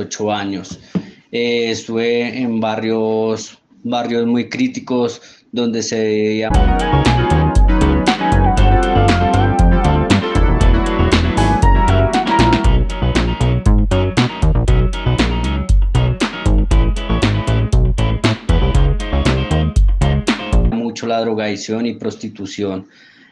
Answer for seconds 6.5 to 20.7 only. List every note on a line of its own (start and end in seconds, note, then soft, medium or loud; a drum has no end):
6.50 8.55 D#3 medium
6.50 8.53 F#3 medium
6.50 8.55 G#3 medium
6.50 8.54 B3 medium
6.50 6.74 B3 medium
6.50 8.53 C#4 medium
6.54 6.72 C#2 loud
6.54 6.67 D#4 medium
6.54 6.66 F#4 medium
6.54 6.66 B4 loud
6.54 6.82 F#5 loud
6.54 kick loud
6.54 closed hi-hat medium
6.67 7.02 F#3 medium
6.67 7.02 C#4 medium
6.67 7.02 D#4 medium
6.67 7.02 A#4 medium
6.67 muted clean electric guitar stroke soft
6.79 6.92 B3 medium
6.79 6.92 D#4 medium
6.79 6.91 F#4 medium
6.79 6.92 B4 medium
6.79 6.93 G#5 medium
6.79 closed hi-hat medium
6.92 7.02 C#2 medium
6.92 7.04 B3 medium
6.92 7.04 D#4 medium
6.92 7.04 F#4 medium
6.92 7.05 C#5 medium
6.92 7.65 G#5 loud
7.05 7.24 B1 medium
7.05 muted clean electric guitar stroke soft
7.05 snare loud
7.05 clap loud
7.05 closed hi-hat medium
7.17 7.53 F#3 medium
7.17 7.29 B3 medium
7.17 7.53 C#4 medium
7.17 7.29 D#4 medium
7.17 7.53 D#4 medium
7.17 7.53 F4 medium
7.17 7.29 F#4 medium
7.17 7.30 B4 medium
7.30 7.49 D#2 loud
7.30 7.50 B3 medium
7.30 7.42 D#4 medium
7.30 7.42 F#4 medium
7.30 7.42 B4 medium
7.30 closed hi-hat medium
7.43 muted clean electric guitar stroke medium
7.55 kick loud
7.55 closed hi-hat medium
7.68 8.04 F#3 loud
7.68 8.04 C#4 loud
7.68 8.04 D#4 medium
7.68 8.04 B4 loud
7.68 muted clean electric guitar stroke soft
7.81 7.99 C#2 medium
7.81 8.02 B3 medium
7.81 7.93 D#4 loud
7.81 7.93 F#4 loud
7.81 7.93 B4 loud
7.81 closed hi-hat medium
7.94 muted clean electric guitar stroke medium
8.06 8.13 F#5 loud
8.06 muted clean electric guitar stroke soft
8.06 snare loud
8.06 clap medium
8.06 closed hi-hat medium
8.19 8.54 F#3 medium
8.19 8.31 B3 medium
8.19 8.55 C#4 medium
8.19 8.55 D#4 medium
8.19 8.31 D#4 medium
8.19 8.31 F#4 medium
8.19 8.31 B4 medium
8.19 8.55 B4 loud
8.19 8.47 G#5 loud
8.32 8.50 F#1 medium
8.32 kick medium
8.32 closed hi-hat medium
8.44 8.98 F#5 loud
8.44 muted clean electric guitar stroke medium
8.57 8.76 G1 loud
8.57 10.34 F3 medium
8.57 11.60 A3 medium
8.57 8.78 C4 medium
8.57 10.34 C4 medium
8.57 11.60 D4 medium
8.57 8.69 F4 medium
8.57 10.34 G4 medium
8.57 8.69 A4 medium
8.57 8.69 C5 medium
8.57 kick loud
8.57 closed hi-hat medium
8.70 9.05 G3 medium
8.70 9.05 C4 medium
8.70 9.06 F4 medium
8.70 9.06 A4 medium
8.70 muted clean electric guitar stroke soft
8.82 8.95 C4 medium
8.82 8.94 F4 medium
8.82 8.94 A4 medium
8.82 8.95 C5 medium
8.82 closed hi-hat medium
8.95 9.10 G1 loud
8.95 9.06 C4 medium
8.95 9.07 F4 medium
8.95 9.07 A4 medium
8.95 9.08 D5 medium
8.95 9.33 F5 loud
9.08 9.27 F1 medium
9.08 muted clean electric guitar stroke soft
9.08 snare loud
9.08 clap loud
9.08 closed hi-hat medium
9.20 9.56 G3 medium
9.20 9.56 C4 medium
9.20 9.32 C4 medium
9.20 9.56 F4 medium
9.20 9.32 F4 medium
9.20 9.32 A4 medium
9.20 9.56 A4 medium
9.20 9.33 C5 medium
9.33 9.52 G1 medium
9.33 9.54 C4 medium
9.33 9.46 F4 medium
9.33 9.45 A4 medium
9.33 9.45 C5 medium
9.33 9.87 G5 loud
9.33 closed hi-hat medium
9.46 muted clean electric guitar stroke medium
9.59 9.77 F2 medium
9.59 kick loud
9.59 closed hi-hat medium
9.71 10.07 G3 medium
9.71 10.07 C4 medium
9.71 10.07 F4 medium
9.71 10.07 A4 loud
9.71 muted clean electric guitar stroke medium
9.84 10.03 D2 medium
9.84 10.05 C4 medium
9.84 9.96 F4 medium
9.84 9.96 A4 medium
9.84 9.96 C5 medium
9.84 10.06 F5 loud
9.84 closed hi-hat medium
9.97 muted clean electric guitar stroke medium
10.10 10.19 G2 medium
10.10 muted clean electric guitar stroke soft
10.10 snare loud
10.10 clap medium
10.10 closed hi-hat loud
10.22 10.35 G3 loud
10.22 10.35 C4 loud
10.22 10.35 C4 medium
10.22 10.35 F4 medium
10.22 10.35 A4 medium
10.22 10.34 A4 loud
10.22 10.35 C5 medium
10.35 10.45 E1 loud
10.35 11.61 E3 medium
10.35 10.66 F#3 loud
10.35 11.62 B3 medium
10.35 10.66 D4 medium
10.35 10.66 E4 medium
10.35 12.62 F#4 medium
10.35 10.66 A4 loud
10.35 muted clean electric guitar stroke soft
10.35 kick medium
10.35 closed hi-hat medium
10.48 10.57 D#1 loud
10.48 muted clean electric guitar stroke soft
10.60 10.79 E1 loud
10.60 10.81 A3 medium
10.60 10.73 D4 medium
10.60 10.72 F#4 medium
10.60 10.72 B4 medium
10.60 kick loud
10.60 closed hi-hat loud
10.73 11.09 F#3 loud
10.73 11.09 D4 loud
10.73 11.09 E4 medium
10.73 11.09 F#4 loud
10.73 muted clean electric guitar stroke soft
10.86 10.99 A3 medium
10.86 10.98 D4 medium
10.86 10.98 F#4 medium
10.86 10.98 B4 medium
10.86 closed hi-hat medium
10.99 11.08 E1 loud
10.99 11.10 A3 medium
10.99 11.11 D4 medium
10.99 11.11 F#4 medium
10.99 11.12 C#5 medium
11.11 11.30 E1 loud
11.11 muted clean electric guitar stroke soft
11.11 snare loud
11.11 clap medium
11.11 closed hi-hat medium
11.24 11.59 F#3 medium
11.24 11.36 A3 medium
11.24 11.60 D4 medium
11.24 11.36 D4 medium
11.24 11.60 E4 medium
11.24 11.36 F#4 medium
11.24 11.37 B4 medium
11.24 11.60 B4 loud
11.37 11.55 G#1 medium
11.37 11.57 A3 medium
11.37 11.49 D4 medium
11.37 11.49 F#4 loud
11.37 11.48 B4 medium
11.37 11.61 G#5 loud
11.37 open hi-hat medium
11.49 muted clean electric guitar stroke soft
11.62 11.81 F#1 medium
11.62 12.63 E3 medium
11.62 12.63 G3 medium
11.62 12.63 A#3 medium
11.62 12.63 C#4 medium
11.62 11.91 A#5 loud
11.62 kick loud
11.62 closed hi-hat medium
11.75 12.10 G3 medium
11.75 12.10 E4 medium
11.75 12.11 F#4 medium
11.75 12.11 A#4 medium
11.75 muted clean electric guitar stroke soft
11.88 12.06 F#1 loud
11.88 12.08 G3 medium
11.88 12.00 C#4 medium
11.88 12.00 E4 medium
11.88 11.99 A#4 loud
11.88 12.14 E5 loud
11.88 closed hi-hat medium
12.00 muted clean electric guitar stroke medium
12.13 12.22 F#5 medium
12.13 muted clean electric guitar stroke soft
12.13 snare medium
12.13 closed hi-hat loud
12.25 12.61 G3 medium
12.25 12.37 G3 medium
12.25 12.37 C#4 medium
12.25 12.61 E4 medium
12.25 12.38 E4 medium
12.25 12.61 F#4 medium
12.25 12.38 A#4 medium
12.25 12.62 A#4 loud
12.25 snare medium
12.31 12.62 A#5 medium
12.38 12.57 A#1 medium
12.38 muted clean electric guitar stroke soft
12.38 snare medium
12.38 closed hi-hat medium
12.53 snare medium
12.64 12.82 B1 loud
12.64 12.84 F#3 medium
12.64 12.76 C#4 medium
12.64 12.76 D#4 medium
12.64 12.75 A#4 medium
12.64 kick loud
12.64 closed hi-hat medium
12.77 muted clean electric guitar stroke soft
12.89 13.02 F#3 medium
12.89 13.02 C#4 medium
12.89 13.01 D#4 medium
12.89 13.02 A#4 medium
12.89 closed hi-hat medium
13.02 13.11 B1 medium
13.02 13.14 F#3 soft
13.02 13.14 C#4 soft
13.02 13.14 D#4 soft
13.02 13.15 B4 medium
13.15 13.33 A#1 medium
13.15 muted clean electric guitar stroke soft
13.15 snare loud
13.15 clap medium
13.15 closed hi-hat medium
13.28 13.39 F#3 soft
13.28 13.40 C#4 medium
13.28 13.40 D#4 medium
13.28 13.40 A#4 medium
13.40 13.59 B1 medium
13.40 13.61 F#3 medium
13.40 13.53 C#4 medium
13.40 13.52 D#4 medium
13.40 13.52 A#4 medium
13.40 closed hi-hat medium
13.53 muted clean electric guitar stroke soft
13.66 13.84 G#2 medium
13.66 kick loud
13.66 closed hi-hat medium
13.78 muted clean electric guitar stroke soft
13.91 14.09 F#2 medium
13.91 14.12 F#3 medium
13.91 14.04 C#4 medium
13.91 14.03 D#4 loud
13.91 14.03 A#4 medium
13.91 closed hi-hat medium
14.04 muted clean electric guitar stroke soft
14.17 14.26 B2 loud
14.17 muted clean electric guitar stroke soft
14.17 snare loud
14.17 clap medium
14.17 closed hi-hat medium
14.29 14.41 F#3 medium
14.29 14.41 C#4 medium
14.29 14.42 D#4 medium
14.29 14.42 A#4 medium
14.42 14.51 D#2 medium
14.42 muted clean electric guitar stroke soft
14.42 kick medium
14.42 closed hi-hat medium
14.55 14.64 A#1 medium
14.55 muted clean electric guitar stroke soft
14.68 14.86 B1 loud
14.68 14.88 F#3 medium
14.68 14.80 C#4 medium
14.68 14.80 D#4 medium
14.68 14.79 A#4 medium
14.68 kick loud
14.68 closed hi-hat medium
14.80 muted clean electric guitar stroke soft
14.93 15.05 F#3 medium
14.93 15.05 C#4 medium
14.93 15.05 D#4 medium
14.93 15.05 A#4 medium
14.93 closed hi-hat medium
15.06 15.15 B1 medium
15.06 15.17 F#3 soft
15.06 15.18 C#4 medium
15.06 15.18 D#4 medium
15.06 15.19 B4 medium
15.18 15.46 A#1 medium
15.18 snare loud
15.18 clap medium
15.18 closed hi-hat medium
15.31 15.42 F#3 medium
15.31 15.43 C#4 medium
15.31 15.43 D#4 medium
15.31 15.44 A#4 medium
15.44 15.62 C#2 medium
15.44 15.64 F#3 medium
15.44 15.56 C#4 medium
15.44 15.56 D#4 medium
15.44 15.56 A#4 medium
15.44 closed hi-hat medium
15.57 muted clean electric guitar stroke soft
15.69 kick loud
15.69 closed hi-hat medium
15.82 muted clean electric guitar stroke soft
15.95 16.13 B1 medium
15.95 16.15 F#3 medium
15.95 16.07 C#4 medium
15.95 16.07 D#4 medium
15.95 16.06 A#4 medium
15.95 closed hi-hat medium
16.08 muted clean electric guitar stroke medium
16.20 muted clean electric guitar stroke soft
16.20 snare medium
16.20 clap medium
16.20 closed hi-hat medium
16.33 16.44 F#3 medium
16.33 16.45 C#4 medium
16.33 16.45 D#4 medium
16.33 16.45 A#4 medium
16.46 16.64 G#1 medium
16.46 muted clean electric guitar stroke soft
16.46 kick medium
16.46 closed hi-hat medium
16.58 muted clean electric guitar stroke medium
16.71 16.89 A1 loud
16.71 16.91 G#3 medium
16.71 16.83 C#4 medium
16.71 16.83 E4 medium
16.71 16.82 B4 medium
16.71 kick loud
16.71 closed hi-hat medium
16.84 muted clean electric guitar stroke soft
16.96 17.09 G#3 medium
16.96 17.08 C#4 medium
16.96 17.08 E4 medium
16.96 17.09 B4 medium
16.96 closed hi-hat medium
17.09 17.19 A1 loud
17.09 17.21 G#3 soft
17.09 17.21 C#4 medium
17.09 17.21 E4 medium
17.09 17.22 C#5 medium
17.22 17.40 G#1 medium
17.22 muted clean electric guitar stroke soft
17.22 snare loud
17.22 clap medium
17.22 closed hi-hat medium
17.34 17.46 G#3 medium
17.34 17.46 C#4 medium
17.34 17.46 E4 medium
17.34 17.47 B4 medium
17.47 17.66 A1 medium
17.47 17.67 G#3 medium
17.47 17.59 C#4 medium
17.47 17.59 E4 medium
17.47 17.59 B4 medium
17.47 closed hi-hat medium
17.60 muted clean electric guitar stroke medium
17.73 17.91 B1 medium
17.73 kick loud
17.73 closed hi-hat medium
17.85 muted clean electric guitar stroke soft
17.98 18.16 A1 medium
17.98 18.18 G#3 medium
17.98 18.11 C#4 medium
17.98 18.10 E4 medium
17.98 18.10 B4 medium
17.98 closed hi-hat medium
18.11 muted clean electric guitar stroke soft
18.23 18.33 A2 medium
18.23 muted clean electric guitar stroke soft
18.23 snare medium
18.23 clap medium
18.23 closed hi-hat medium
18.36 muted clean electric guitar stroke soft
18.49 18.58 E2 medium
18.49 18.61 G#3 medium
18.49 18.61 C#4 medium
18.49 18.61 E4 medium
18.49 18.60 B4 medium
18.49 kick medium
18.49 closed hi-hat medium
18.61 18.71 C2 medium
18.61 18.73 G#3 soft
18.61 18.74 C#4 medium
18.61 18.74 E4 medium
18.61 18.75 B4 medium
18.74 18.93 C#2 loud
18.74 18.95 G#3 medium
18.74 18.86 D#4 medium
18.74 18.86 F4 medium
18.74 18.86 C5 medium
18.74 kick loud
18.74 closed hi-hat medium
18.87 muted clean electric guitar stroke soft
18.99 19.12 G#3 medium
18.99 19.12 D#4 medium
18.99 19.11 F4 medium
18.99 19.12 C5 medium
18.99 closed hi-hat medium
19.12 19.22 C#2 medium
19.12 19.24 G#3 medium
19.12 19.24 D#4 medium
19.12 19.24 F4 medium
19.12 19.25 C#5 medium
19.25 19.43 C2 medium
19.25 muted clean electric guitar stroke soft
19.25 snare loud
19.25 clap medium
19.25 closed hi-hat medium
19.37 19.49 G#3 medium
19.37 19.49 D#4 medium
19.37 19.49 F4 medium
19.37 19.50 C5 medium
19.50 19.69 D#2 medium
19.50 19.71 G#3 medium
19.50 19.62 D#4 medium
19.50 19.62 F4 medium
19.50 19.62 C5 medium
19.50 closed hi-hat medium
19.63 muted clean electric guitar stroke soft
19.76 kick loud
19.76 closed hi-hat medium
19.88 muted clean electric guitar stroke soft
20.01 20.19 C#2 medium
20.01 20.22 G#3 medium
20.01 20.13 D#4 medium
20.01 20.13 F4 medium
20.01 20.13 C5 medium
20.01 closed hi-hat medium
20.14 muted clean electric guitar stroke soft
20.27 muted clean electric guitar stroke soft
20.27 snare medium
20.27 clap medium
20.27 closed hi-hat medium
20.39 20.51 G#3 medium
20.39 20.51 D#4 medium
20.39 20.52 F4 medium
20.39 20.52 C5 medium
20.52 20.71 A#1 medium
20.52 muted clean electric guitar stroke soft
20.52 kick medium
20.52 closed hi-hat medium
20.65 muted clean electric guitar stroke soft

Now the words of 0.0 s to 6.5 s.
8 años. Eh, estuve en barrios, barrios muy críticos donde se veía